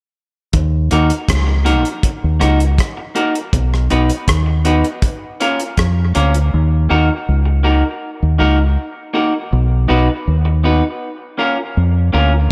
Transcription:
0.53 0.90 D#2 loud
0.53 kick loud
0.53 closed hi-hat medium
0.91 1.10 D#2 loud
0.91 1.10 A#3 medium
0.91 1.10 D#4 medium
0.91 1.10 F#4 medium
0.91 1.10 A#4 medium
0.91 closed hi-hat medium
1.10 closed hi-hat medium
1.29 1.83 C#2 medium
1.29 kick loud
1.29 cross-stick loud
1.29 closed hi-hat loud
1.47 muted clean electric guitar stroke medium
1.65 1.84 A#3 medium
1.65 1.84 D#4 medium
1.65 1.84 F#4 medium
1.65 1.84 A#4 medium
1.65 closed hi-hat medium
1.85 closed hi-hat soft
2.03 kick loud
2.03 closed hi-hat medium
2.24 2.41 D#2 medium
2.40 2.77 C#2 medium
2.40 2.59 A#3 medium
2.40 2.59 D#4 medium
2.40 2.59 F#4 medium
2.40 2.60 A#4 medium
2.40 cross-stick medium
2.40 closed hi-hat medium
2.60 closed hi-hat soft
2.78 kick loud
2.78 cross-stick medium
2.78 closed hi-hat medium
2.97 muted clean electric guitar stroke soft
3.15 3.34 A#3 medium
3.15 3.34 D#4 medium
3.15 3.34 F#4 medium
3.15 3.35 A#4 medium
3.15 closed hi-hat medium
3.35 closed hi-hat medium
3.53 3.89 B1 loud
3.53 kick loud
3.53 closed hi-hat medium
3.74 cross-stick medium
3.90 4.10 B1 medium
3.90 4.09 B3 medium
3.90 4.09 D#4 medium
3.90 4.10 F#4 medium
3.90 4.10 B4 medium
3.90 closed hi-hat medium
4.09 closed hi-hat medium
4.28 4.82 D#2 medium
4.28 kick loud
4.28 cross-stick loud
4.28 closed hi-hat loud
4.46 muted clean electric guitar stroke soft
4.65 4.84 B3 medium
4.65 4.84 D#4 medium
4.65 4.84 F#4 medium
4.65 4.85 B4 medium
4.65 closed hi-hat medium
4.84 closed hi-hat soft
5.02 kick loud
5.02 closed hi-hat medium
5.40 5.59 A#3 medium
5.40 5.59 C#4 medium
5.40 5.60 F4 medium
5.40 5.60 A#4 medium
5.40 closed hi-hat medium
5.60 closed hi-hat medium
5.77 6.14 F2 medium
5.77 kick loud
5.77 cross-stick loud
5.77 closed hi-hat medium
6.15 6.51 D2 medium
6.15 6.33 A#3 medium
6.15 6.34 C#4 medium
6.15 6.34 F4 medium
6.15 6.34 A#4 medium
6.15 closed hi-hat medium
6.34 closed hi-hat medium
6.54 6.89 D#2 loud
6.89 7.09 D#2 medium
6.89 7.08 A#3 medium
6.89 7.09 D#4 medium
6.89 7.09 F#4 medium
6.89 7.09 A#4 medium
7.29 7.82 C#2 medium
7.45 muted clean electric guitar stroke soft
7.63 7.83 A#3 medium
7.63 7.83 D#4 medium
7.63 7.83 F#4 medium
7.63 7.83 A#4 medium
8.22 8.39 D#2 medium
8.38 8.76 C#2 medium
8.38 8.58 A#3 medium
8.38 8.58 D#4 medium
8.38 8.58 F#4 medium
8.38 8.58 A#4 medium
9.13 9.32 A#3 medium
9.13 9.33 D#4 medium
9.13 9.33 F#4 medium
9.13 9.33 A#4 medium
9.53 9.88 B1 loud
9.88 10.08 B1 medium
9.88 10.07 B3 medium
9.88 10.07 D#4 medium
9.88 10.08 F#4 medium
9.88 10.08 B4 medium
10.27 10.81 D#2 medium
10.45 muted clean electric guitar stroke medium
10.64 10.82 B3 medium
10.64 10.83 D#4 medium
10.64 10.83 F#4 medium
10.64 10.83 B4 medium
11.38 11.57 A#3 medium
11.38 11.57 C#4 medium
11.38 11.57 F4 medium
11.38 11.57 A#4 medium
11.77 12.12 F2 medium
12.13 12.49 D2 medium
12.13 12.32 A#3 medium
12.13 12.32 C#4 medium
12.13 12.32 F4 medium
12.13 12.32 A#4 medium

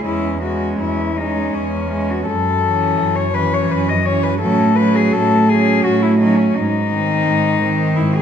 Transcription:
0.05 0.71 E2 medium
0.05 0.41 G#3 medium
0.05 0.41 C#4 medium
0.05 0.41 E4 loud
0.41 1.15 G#3 medium
0.41 1.15 C#4 medium
0.41 0.79 F#4 loud
0.79 1.45 E2 medium
0.79 1.19 E4 loud
1.16 1.90 G#3 medium
1.16 1.89 C#4 medium
1.16 1.55 D#4 loud
1.54 2.20 E2 medium
1.54 2.12 C#4 loud
1.91 2.27 G#3 medium
1.91 2.27 C#4 medium
2.10 2.26 F#4 loud
2.26 2.90 F#2 medium
2.26 3.17 A4 loud
2.63 3.32 E3 medium
2.63 3.32 C#4 medium
3.00 3.61 F#2 medium
3.16 3.35 C#5 loud
3.34 4.03 E3 medium
3.34 4.04 C#4 medium
3.34 3.55 B4 loud
3.54 3.73 C#5 loud
3.71 4.33 F#2 loud
3.71 3.90 B4 loud
3.89 4.07 D#5 loud
4.04 4.40 E3 medium
4.04 4.41 C#4 medium
4.04 4.25 C#5 loud
4.23 4.40 B4 loud
4.41 5.05 A2 loud
4.41 4.76 F#3 medium
4.41 4.76 C#4 medium
4.41 4.77 A4 loud
4.76 5.48 F#3 medium
4.76 5.48 C#4 medium
4.76 4.97 B4 loud
4.95 5.14 G#4 loud
5.13 5.77 A2 loud
5.13 5.51 A4 loud
5.49 6.19 F#3 medium
5.49 6.19 C#4 medium
5.49 5.85 G#4 loud
5.84 6.46 A2 loud
5.84 6.04 F#4 loud
6.02 6.19 E4 loud
6.20 6.54 F#3 medium
6.20 6.55 C#4 medium
6.20 6.39 D#4 loud
6.37 6.56 C#4 loud
6.54 7.18 G#2 medium
6.54 7.97 D#4 loud
6.91 7.60 D#3 medium
6.91 7.60 C4 medium
7.27 7.88 G#2 medium
7.62 8.22 D#3 medium
7.62 8.22 C4 medium
7.96 8.22 G#2 medium
7.96 8.17 E4 loud
8.15 8.22 G#4 loud

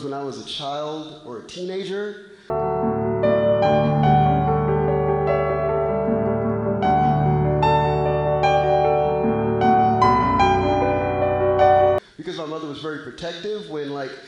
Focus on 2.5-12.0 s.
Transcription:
2.50 3.60 D2 soft
2.50 2.83 A2 soft
2.50 2.63 F#3 soft
2.50 3.67 A3 soft
2.50 3.67 F#4 soft
2.50 3.67 A4 soft
2.50 3.23 E5 medium
2.50 3.67 F#5 medium
2.63 2.96 F#3 soft
2.83 3.16 A2 soft
3.05 3.37 F#3 soft
3.23 3.56 A2 soft
3.23 3.64 D5 medium
3.44 3.64 F#3 soft
3.62 6.81 D2 medium
3.62 4.03 G5 medium
3.85 4.17 A2 soft
4.03 4.38 G3 soft
4.03 5.28 F#5 medium
4.26 4.58 C#4 soft
4.48 4.80 A4 soft
4.68 5.01 G4 soft
4.88 5.21 C#5 soft
5.08 5.41 G4 soft
5.27 5.61 C#5 soft
5.27 6.46 E5 medium
5.50 5.81 G4 soft
5.69 6.00 A4 soft
5.89 6.20 G3 soft
6.07 6.38 A2 soft
6.27 6.58 G3 soft
6.45 6.76 A2 soft
6.66 6.85 G3 soft
6.82 9.98 D2 medium
6.82 7.63 F#5 medium
7.05 7.36 A2 soft
7.26 7.57 F#3 soft
7.45 7.77 D4 soft
7.63 7.97 A4 soft
7.63 8.44 A5 medium
7.85 8.17 F#4 soft
8.05 8.37 D5 soft
8.26 8.57 F#4 soft
8.43 8.77 D5 soft
8.43 9.62 G5 medium
8.63 8.95 F#4 soft
8.84 9.16 A4 soft
9.04 9.35 F#3 soft
9.24 9.55 A2 soft
9.45 9.76 F#3 soft
9.61 9.95 A2 soft
9.61 10.02 F#5 medium
9.83 10.03 F#3 soft
10.02 11.98 B1 medium
10.02 10.42 B5 medium
10.22 10.54 F#2 soft
10.39 10.74 F#3 soft
10.39 11.58 G5 medium
10.63 10.94 D4 soft
10.82 11.13 B4 soft
11.01 11.32 F#4 soft
11.22 11.52 D5 soft
11.40 11.71 F#4 medium
11.59 11.91 D5 medium
11.59 11.98 F#5 medium
11.81 11.98 F#4 soft

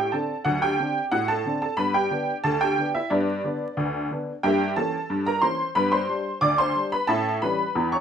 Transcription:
0.00 0.13 G4 medium
0.00 0.13 G5 loud
0.12 0.31 D3 soft
0.12 0.31 C4 medium
0.12 0.32 D4 medium
0.12 0.44 A4 medium
0.12 0.44 A5 medium
0.44 0.74 D2 loud
0.44 0.65 F#3 medium
0.44 0.61 F#4 medium
0.44 0.62 F#5 loud
0.62 1.09 G4 medium
0.62 1.02 G5 loud
0.80 0.98 D3 medium
0.80 0.98 C4 medium
0.80 0.98 D4 medium
1.11 1.40 A2 loud
1.11 1.28 F#4 medium
1.11 1.29 F#5 loud
1.28 1.60 A4 medium
1.28 1.60 A5 loud
1.45 1.64 D3 medium
1.45 1.64 C4 medium
1.45 1.65 D4 medium
1.62 1.78 A4 medium
1.62 1.79 A5 loud
1.77 2.06 G2 loud
1.77 1.98 B3 medium
1.77 1.94 B4 loud
1.77 1.94 B5 loud
1.94 2.42 G4 medium
1.94 2.35 G5 loud
2.11 2.29 D3 medium
2.11 2.29 B3 medium
2.11 2.30 D4 medium
2.44 2.73 D2 loud
2.44 2.60 A4 loud
2.44 2.61 A5 loud
2.61 2.93 G4 medium
2.61 2.88 G5 loud
2.78 2.97 D3 medium
2.78 2.97 B3 medium
2.78 2.97 D4 medium
2.95 3.11 E4 medium
2.95 3.11 E5 loud
3.10 3.39 G2 loud
3.10 3.31 B3 medium
3.10 3.44 D4 medium
3.10 4.07 B4 medium
3.10 4.06 D5 medium
3.44 3.63 D3 medium
3.44 3.63 B3 medium
3.44 3.63 D4 medium
3.77 4.06 D2 loud
4.11 4.29 D3 medium
4.11 4.30 B3 medium
4.11 4.30 D4 medium
4.43 4.72 G2 loud
4.43 4.64 A#3 medium
4.43 4.75 G4 medium
4.43 4.75 E5 medium
4.43 4.70 G5 loud
4.76 4.95 E3 medium
4.76 4.96 A#3 medium
4.76 4.96 C#4 medium
4.76 5.24 A4 medium
4.76 5.24 A5 loud
5.10 5.38 G2 loud
5.26 5.43 A#4 medium
5.26 5.43 A#5 loud
5.42 5.61 E3 medium
5.42 5.61 A#3 medium
5.42 5.61 C#4 medium
5.42 5.74 C5 medium
5.42 5.69 C6 loud
5.75 6.04 G2 loud
5.75 5.96 B3 medium
5.75 5.92 B4 loud
5.75 5.92 B5 loud
5.92 6.39 C5 medium
5.92 6.39 C6 loud
6.09 6.27 G3 medium
6.09 6.27 D4 medium
6.41 6.70 D2 loud
6.41 6.58 D5 loud
6.41 6.58 D6 loud
6.58 6.90 C5 loud
6.58 6.85 C6 loud
6.76 6.94 G3 medium
6.76 6.94 D4 medium
6.92 7.08 B4 medium
6.92 7.09 B5 loud
7.07 7.37 A2 loud
7.07 7.28 C#4 medium
7.07 7.40 A4 medium
7.07 7.40 E5 loud
7.07 7.35 A5 loud
7.42 7.61 E3 medium
7.42 7.61 G3 medium
7.42 7.61 C#4 medium
7.42 7.89 B4 medium
7.42 7.89 B5 loud
7.75 8.00 E2 loud
7.92 8.00 C#5 medium
7.92 8.00 C#6 loud

